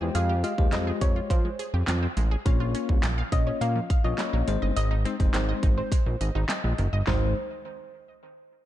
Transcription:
Already playing: tine electric piano G#3 F4 G4 C5, synth pluck G5
0.01 analog synth bass E2, synth arpeggio sound G#4
0.15 analog synth bass F2, synth arpeggio sound G#4, synth pluck F5, closed hi-hat
0.29 synth arpeggio sound G4
0.44 tine electric piano G#3 F4 G4 D#5, synth arpeggio sound F4, synth pluck F5, closed hi-hat
0.58 analog synth bass D#2, tine electric piano G#3 F4 G4 C5, kick
0.72 analog synth bass F2, synth arpeggio sound G#3, synth pluck D#5, snare, clap, closed hi-hat
0.87 synth arpeggio sound G#4
1.01 analog synth bass F2, synth arpeggio sound G4, synth pluck C#5, kick, closed hi-hat
1.16 synth arpeggio sound F4
1.30 analog synth bass F3, synth arpeggio sound C4, synth pluck C5, kick, closed hi-hat
1.45 synth arpeggio sound G#3
1.59 synth arpeggio sound G#4, closed hi-hat
1.74 analog synth bass F2, synth arpeggio sound G4
1.87 analog synth bass F2, synth arpeggio sound F4, snare, clap, closed hi-hat
2.03 synth arpeggio sound C4
2.17 analog synth bass A1, synth arpeggio sound G#3, closed hi-hat
2.31 synth arpeggio sound G#4
2.46 analog synth bass A#1, tine electric piano A#3 C#4 F4 C#5, synth arpeggio sound F5, kick, closed hi-hat
2.60 synth arpeggio sound F4
2.75 synth arpeggio sound C#4, closed hi-hat
2.89 analog synth bass C2, kick
3.03 analog synth bass A#1, synth arpeggio sound F3, snare, clap, closed hi-hat
3.18 synth arpeggio sound F5
3.32 analog synth bass A#1, tine electric piano A#3 C#4 F4 C#5, synth arpeggio sound F4, synth pluck D#5, kick, closed hi-hat
3.47 synth arpeggio sound C#4, synth pluck C#5
3.61 analog synth bass A#2, synth arpeggio sound A#3, synth pluck F5, closed hi-hat
3.76 synth arpeggio sound F3
3.90 synth arpeggio sound F5, kick, closed hi-hat
4.04 analog synth bass A#1, tine electric piano A#3 C#4 F4 C#5, synth arpeggio sound F4, synth pluck D#5
4.18 synth arpeggio sound C#4, snare, clap, closed hi-hat
4.33 analog synth bass A#1, synth arpeggio sound A#3
4.47 analog synth bass G#1, synth arpeggio sound D#3, tine electric piano G#3 C4 D#4 C5, closed hi-hat
4.62 analog synth bass G1, synth arpeggio sound D#5
4.76 analog synth bass G#1, synth arpeggio sound D#5, synth pluck D#5, closed hi-hat
4.91 synth arpeggio sound D#4
5.05 tine electric piano G#3 C4 D#4 C5, synth arpeggio sound C4, closed hi-hat
5.20 analog synth bass F1, tine electric piano G#3 C4 D#4 C5, kick, closed hi-hat
5.34 analog synth bass G#1, synth arpeggio sound D#3, synth pluck C5, snare, clap, closed hi-hat
5.49 synth arpeggio sound D#5
5.63 analog synth bass G#1, synth arpeggio sound D#4, kick, closed hi-hat
5.78 synth arpeggio sound C4, synth pluck C5
5.92 synth arpeggio sound G#3, kick, closed hi-hat
6.06 analog synth bass A#1, synth arpeggio sound D#3
6.21 analog synth bass G#1, synth arpeggio sound D#5, closed hi-hat
6.35 analog synth bass G#1, synth arpeggio sound D#4
6.49 synth arpeggio sound C4, tine electric piano D#5, snare, clap, closed hi-hat
6.64 analog synth bass A#1, synth arpeggio sound G#3
6.78 analog synth bass F#1, synth arpeggio sound D#3, closed hi-hat
6.93 analog synth bass G1, synth arpeggio sound D#5
7.07 analog synth bass G#1, synth arpeggio sound D#3 G#3 C4 D#4, tine electric piano G#3 D#4 C5, synth pluck C5, snare, clap, floor tom

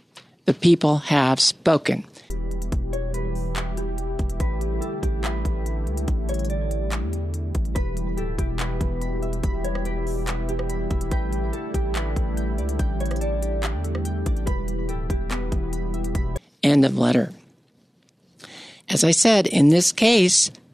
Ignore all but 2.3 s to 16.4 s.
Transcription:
Already playing: 808-style bass E1, analog synth pad B2 E3 G3 E4 G4, clean electric guitar B4
2.30 closed hi-hat
2.51 closed hi-hat
2.62 closed hi-hat
2.72 808-style bass E1, kick, closed hi-hat
2.93 clean electric guitar C#5, closed hi-hat
3.14 clean electric guitar B4, closed hi-hat
3.35 open hi-hat
3.56 clap, closed hi-hat
3.77 clean electric guitar G4, closed hi-hat
3.98 closed hi-hat
4.19 808-style bass E1, kick, closed hi-hat
4.30 closed hi-hat
4.40 808-style bass A1, analog synth pad D3 G3 A3, clean electric guitar B4, kick, closed hi-hat
4.61 closed hi-hat
4.81 clean electric guitar A4, closed hi-hat
5.03 808-style bass A1, clean electric guitar G4, kick, closed hi-hat
5.24 clean electric guitar B4, clap, closed hi-hat
5.45 808-style bass A1, kick, closed hi-hat
5.66 closed hi-hat
5.87 808-style bass C#2, closed hi-hat
5.97 closed hi-hat
6.08 808-style bass A1, kick, closed hi-hat
6.29 clean electric guitar C#5, closed hi-hat
6.34 closed hi-hat
6.39 closed hi-hat
6.45 closed hi-hat
6.50 clean electric guitar D5, closed hi-hat
6.71 closed hi-hat
6.92 clap, closed hi-hat
7.02 808-style bass E2
7.13 closed hi-hat
7.34 closed hi-hat
7.55 808-style bass A1, kick, closed hi-hat
7.65 closed hi-hat
7.75 808-style bass E1, analog synth pad B2 E3 G3 E4 G4, clean electric guitar B4, synth keys B5, kick, closed hi-hat
7.97 closed hi-hat
8.17 808-style bass D1, synth keys G4, clean electric guitar A4, closed hi-hat
8.38 808-style bass E1, synth keys E4, clean electric guitar G4, kick, closed hi-hat
8.59 synth keys B3, clean electric guitar B4, clap, closed hi-hat
8.81 808-style bass E1, synth keys E3, kick, closed hi-hat
9.01 synth keys B5, closed hi-hat
9.22 synth keys E5, closed hi-hat
9.33 closed hi-hat
9.43 808-style bass E1, synth keys B5, kick, closed hi-hat
9.64 clean electric guitar C#5, closed hi-hat
9.75 cross-stick
9.85 synth keys G4, clean electric guitar B4, closed hi-hat
10.07 synth keys E4, open hi-hat
10.27 synth keys B3, clap, closed hi-hat
10.48 synth keys E3, clean electric guitar G4, closed hi-hat
10.59 cross-stick
10.69 synth keys B5, closed hi-hat
10.90 808-style bass E1, synth keys E5, kick, closed hi-hat
11.01 closed hi-hat
11.11 808-style bass A1, analog synth pad D3 A3 G4, clean electric guitar B4, synth keys G5, kick, closed hi-hat
11.33 closed hi-hat
11.53 clean electric guitar A4, synth keys A4, closed hi-hat
11.74 808-style bass A1, clean electric guitar G4, synth keys G4, kick, closed hi-hat
11.95 synth keys D4, clean electric guitar B4, clap, closed hi-hat
12.16 808-style bass A1, synth keys A3, kick, closed hi-hat
12.37 synth keys G5, closed hi-hat
12.58 808-style bass C#2, synth keys D5, closed hi-hat
12.69 closed hi-hat
12.79 808-style bass A1, synth keys G5, kick, closed hi-hat
13.00 clean electric guitar C#5, closed hi-hat
13.06 closed hi-hat
13.11 cross-stick, closed hi-hat
13.16 closed hi-hat
13.21 synth keys A4, clean electric guitar D5, closed hi-hat
13.42 synth keys G4, closed hi-hat
13.63 synth keys D4, clap, closed hi-hat
13.74 808-style bass E2
13.84 synth keys A3, closed hi-hat
13.95 cross-stick
14.05 synth keys G5, closed hi-hat
14.26 808-style bass A1, synth keys D5, kick, closed hi-hat
14.37 closed hi-hat
14.46 808-style bass E1, analog synth pad B2 E3 E4, clean electric guitar B4, synth keys B5, kick, closed hi-hat
14.68 closed hi-hat
14.89 808-style bass D1, synth keys G4, clean electric guitar A4, closed hi-hat
15.10 808-style bass E1, synth keys E4, clean electric guitar G4, kick, closed hi-hat
15.30 synth keys B3, clean electric guitar B4, clap, closed hi-hat
15.52 808-style bass E1, synth keys E3, kick, closed hi-hat
15.73 synth keys B5, closed hi-hat
15.94 synth keys E5, closed hi-hat
16.04 closed hi-hat
16.15 808-style bass E1, synth keys B5, kick, closed hi-hat

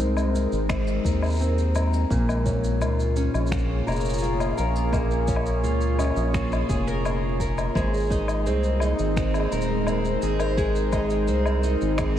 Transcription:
Already playing: ambient pad G#3 D#4 A#4 C5, twelve-string acoustic guitar G#3 D#4 A#4
0.00 analog synth bass C2, twelve-string acoustic guitar C4
0.17 low woodblock, shaker
0.34 twelve-string acoustic guitar D#4, shaker
0.52 analog synth bass G#1, shaker
0.69 twelve-string acoustic guitar C4, finger snap, kick, low woodblock, shaker
0.87 shaker
1.04 analog synth bass D#2, twelve-string acoustic guitar A#4, kick, shaker
1.22 low woodblock, shaker
1.26 shaker
1.28 shaker
1.30 shaker
1.32 shaker
1.35 shaker
1.36 shaker
1.39 twelve-string acoustic guitar C4, shaker
1.41 shaker
1.58 shaker
1.75 twelve-string acoustic guitar A#4, low woodblock, shaker
1.93 shaker
2.10 analog synth bass A#1, twelve-string acoustic guitar A#2, ambient pad A#3, kick, shaker
2.29 low woodblock, shaker
2.45 twelve-string acoustic guitar C#4, ambient pad F4 C#5, kick, shaker
2.64 shaker
2.81 analog synth bass C#2, twelve-string acoustic guitar F4, low woodblock, shaker
2.90 ambient pad G#4
3.00 shaker
3.16 twelve-string acoustic guitar C#4, shaker
3.34 analog synth bass A#1, low woodblock, shaker
3.47 shaker
3.51 twelve-string acoustic guitar F4, finger snap, kick
3.58 shaker
3.87 analog synth bass F1, twelve-string acoustic guitar A#4, low woodblock, shaker
3.91 shaker
3.96 shaker
4.00 shaker
4.05 shaker
4.09 shaker
4.14 shaker
4.18 shaker
4.22 twelve-string acoustic guitar F4, shaker
4.40 low woodblock, shaker
4.45 low woodblock
4.49 low woodblock
4.53 low woodblock
4.57 analog synth bass A#1, twelve-string acoustic guitar A#4, low woodblock, shaker
4.62 low woodblock
4.67 low woodblock
4.71 low woodblock
4.76 shaker
4.93 twelve-string acoustic guitar A#2, kick, low woodblock, shaker
5.11 shaker
5.28 twelve-string acoustic guitar C#4, kick, shaker
5.36 low woodblock
5.46 shaker
5.64 analog synth bass C#2, twelve-string acoustic guitar F4, shaker
5.81 shaker
5.99 twelve-string acoustic guitar C#4, low woodblock, shaker
6.04 low woodblock
6.10 low woodblock
6.16 analog synth bass A#1, low woodblock, shaker
6.22 low woodblock
6.28 low woodblock
6.34 twelve-string acoustic guitar F4, finger snap, kick, shaker
6.52 low woodblock, shaker
6.69 analog synth bass F1, twelve-string acoustic guitar G#4, kick, shaker
6.87 twelve-string acoustic guitar A#4, shaker
7.05 twelve-string acoustic guitar F4, low woodblock, shaker
7.40 twelve-string acoustic guitar A#4, kick, shaker
7.58 low woodblock, shaker
7.75 analog synth bass G#1, ambient pad G#3, twelve-string acoustic guitar G#3, celesta C5, kick, low woodblock, shaker
7.83 ambient pad D#4
7.94 celesta G#4, shaker
7.97 ambient pad A#4, shaker
8.00 shaker
8.03 shaker
8.06 shaker
8.09 twelve-string acoustic guitar D#4, kick, shaker
8.11 shaker
8.28 low woodblock, shaker
8.46 analog synth bass C2, twelve-string acoustic guitar C4, celesta G#4, shaker
8.56 ambient pad C5
8.64 celesta C5, shaker
8.80 twelve-string acoustic guitar D#4, celesta G#4, low woodblock, shaker
8.99 analog synth bass G#1, shaker
9.16 twelve-string acoustic guitar C4, finger snap, kick, shaker
9.34 celesta G#4, low woodblock, shaker
9.40 low woodblock
9.46 low woodblock
9.52 analog synth bass D#1, twelve-string acoustic guitar A#4, celesta C5, shaker
9.61 shaker
9.70 celesta G#4
9.87 twelve-string acoustic guitar C4, low woodblock, shaker
10.05 shaker
10.22 analog synth bass G#1, twelve-string acoustic guitar G#4, celesta G#4, shaker
10.40 twelve-string acoustic guitar A#4, celesta C5, low woodblock, shaker
10.57 twelve-string acoustic guitar G#3, celesta G#4, kick, shaker
10.76 shaker
10.92 twelve-string acoustic guitar D#4, kick, low woodblock, shaker
11.10 celesta G#4, shaker
11.28 analog synth bass C2, twelve-string acoustic guitar C4, celesta C5, shaker
11.45 celesta G#4, low woodblock, shaker
11.63 twelve-string acoustic guitar D#4, shaker
11.81 analog synth bass G#1, shaker
11.98 twelve-string acoustic guitar C4, celesta G#4, finger snap, kick, low woodblock, shaker

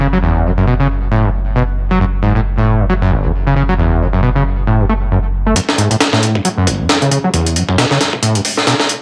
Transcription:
Already playing: sub bass F#1
0.00 acid bass C#3
0.13 acid bass F#3
0.23 acid bass E2
0.45 acid bass F#2
0.57 acid bass F#2
0.67 acid bass B2
0.80 acid bass C#3
1.11 acid bass A2
1.24 acid bass F#2
1.56 acid bass B2
1.91 acid bass F#3
2.00 acid bass F#2
2.23 acid bass G#2
2.35 acid bass A2
2.58 acid bass A2
2.80 acid bass F#2
2.89 acid bass F#3
3.02 acid bass F#2
3.12 acid bass F#1
3.24 acid bass F#2
3.47 acid bass C#3
3.56 acid bass C#3
3.69 acid bass F#3
3.78 acid bass E2
4.01 acid bass F#2
4.13 acid bass F#2
4.23 acid bass B2
4.35 acid bass C#3
4.67 acid bass A2
4.80 acid bass F#2
4.89 acid bass A3
5.12 acid bass F#2
5.46 acid bass A3
5.56 sub bass F#1, acid bass F#2, kick, closed hi-hat
5.69 snare
5.78 acid bass G#2, closed hi-hat
5.91 acid bass A2, closed hi-hat
6.01 snare, closed hi-hat
6.13 acid bass A2, snare
6.23 sub bass E1, closed hi-hat
6.35 acid bass F#2, kick
6.45 acid bass F#3, closed hi-hat
6.58 acid bass F#2
6.67 acid bass F#1, sub bass F#1, kick, closed hi-hat
6.80 acid bass F#2
6.89 snare, closed hi-hat
7.02 acid bass C#3, closed hi-hat
7.11 acid bass C#3, closed hi-hat
7.24 acid bass F#3
7.34 acid bass E2, kick, closed hi-hat
7.46 closed hi-hat
7.56 acid bass F#2, closed hi-hat
7.69 acid bass F#2, kick
7.78 acid bass B2, snare, closed hi-hat
7.91 acid bass C#3, snare
8.00 sub bass E1, snare, closed hi-hat
8.13 kick
8.22 sub bass E1, acid bass A2, closed hi-hat
8.35 acid bass F#2, closed hi-hat
8.45 open hi-hat
8.57 snare
8.67 acid bass B2, snare, closed hi-hat
8.80 snare
8.89 closed hi-hat

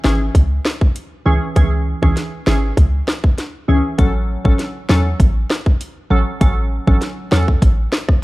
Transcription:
0.04 808-style bass G#1, synth pluck E3 C#4 G#4, cross-stick, snare
0.35 808-style bass C#2, kick, closed hi-hat
0.65 cross-stick, snare
0.81 kick
0.96 closed hi-hat
1.26 808-style bass C#2, synth pluck E3 C#4 G#4
1.56 808-style bass C#2, synth pluck E3 C#4 G#4, kick, closed hi-hat
2.02 808-style bass C#2, synth pluck E3 C#4 G#4, kick
2.17 snare, closed hi-hat
2.47 808-style bass G#1, synth pluck E3 C#4 G#4, cross-stick, snare
2.77 808-style bass C#2, kick, closed hi-hat
3.08 cross-stick, snare
3.24 kick
3.38 snare, closed hi-hat
3.68 808-style bass C#2, synth pluck E3 C#4 G#4
3.98 808-style bass A1, synth pluck F#3 C#4 A4, kick, closed hi-hat
4.45 808-style bass A1, synth pluck F#3 C#4 A4, kick
4.59 snare, closed hi-hat
4.89 808-style bass E2, synth pluck F#3 C#4 A4, cross-stick, snare
5.20 808-style bass A1, kick, closed hi-hat
5.50 cross-stick, snare
5.66 kick
5.81 closed hi-hat
6.10 808-style bass A1, synth pluck F#3 C#4 A4
6.41 808-style bass A1, synth pluck F#3 C#4 A4, kick, closed hi-hat
6.87 808-style bass A1, synth pluck F#3 C#4 A4, kick
7.01 snare, closed hi-hat
7.31 808-style bass E2, synth pluck F#3 C#4 A4, cross-stick, snare
7.48 kick
7.62 808-style bass A1, kick, closed hi-hat
7.92 cross-stick, snare
8.09 kick, cross-stick

